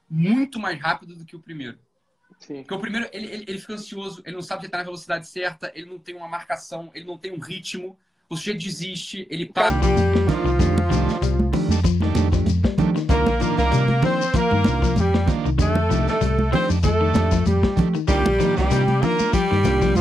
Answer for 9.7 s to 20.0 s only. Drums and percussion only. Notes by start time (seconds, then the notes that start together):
9.82 kick, closed hi-hat, shekere
9.97 closed hi-hat, high conga, shekere
10.15 snare
10.28 kick, snare, closed hi-hat, low conga, shekere
10.47 shekere
10.59 kick, snare, closed hi-hat, high conga, shekere
10.78 high conga
10.91 snare, closed hi-hat, shekere
11.08 snare, closed hi-hat, shekere
11.22 closed hi-hat, high conga, shekere
11.39 high conga
11.53 open hi-hat, low conga, shekere
11.71 high conga, shekere
11.84 kick, closed hi-hat, high conga, low conga, shekere
12.00 snare, high conga
12.15 snare, closed hi-hat, high conga, shekere
12.32 kick, snare, closed hi-hat, shekere
12.46 closed hi-hat, high conga, shekere
12.64 kick, snare
12.78 kick, closed hi-hat, low conga, shekere
12.96 snare, closed hi-hat, shekere
13.09 kick, snare, closed hi-hat, high conga, low conga, shekere
13.26 snare, high conga
13.40 closed hi-hat, shekere
13.57 snare, closed hi-hat, shekere
13.72 closed hi-hat, high conga, shekere
13.88 closed hi-hat, high conga
14.02 open hi-hat, low conga, shekere
14.22 shekere
14.33 kick, snare, closed hi-hat, high conga, low conga, shekere
14.51 high conga
14.64 snare, closed hi-hat, high conga, shekere
14.82 kick, snare, closed hi-hat, shekere
14.96 closed hi-hat, high conga, shekere
15.14 snare
15.28 kick, snare, closed hi-hat, low conga, shekere
15.46 shekere
15.59 kick, closed hi-hat, high conga, low conga, shekere
15.75 high conga
15.91 snare, closed hi-hat, shekere
16.07 snare, closed hi-hat, shekere
16.21 closed hi-hat, high conga, shekere
16.39 high conga
16.52 open hi-hat, low conga, shekere
16.70 shekere
16.83 kick, snare, closed hi-hat, high conga, low conga, shekere
17.14 snare, closed hi-hat, high conga, shekere
17.32 kick, snare, closed hi-hat, shekere
17.46 closed hi-hat, high conga, shekere
17.63 kick, snare
17.77 kick, closed hi-hat, low conga, shekere
17.94 closed hi-hat, shekere
18.08 kick, closed hi-hat, high conga, shekere
18.26 high conga
18.40 snare, closed hi-hat, shekere
18.56 snare, closed hi-hat, shekere
18.71 snare, closed hi-hat, high conga, shekere
18.88 closed hi-hat, high conga
19.02 open hi-hat, low conga, shekere
19.19 high conga, shekere
19.33 kick, closed hi-hat, high conga, shekere
19.52 snare
19.64 snare, closed hi-hat, high conga, shekere
19.82 kick, snare, closed hi-hat, shekere
19.95 closed hi-hat, high conga, shekere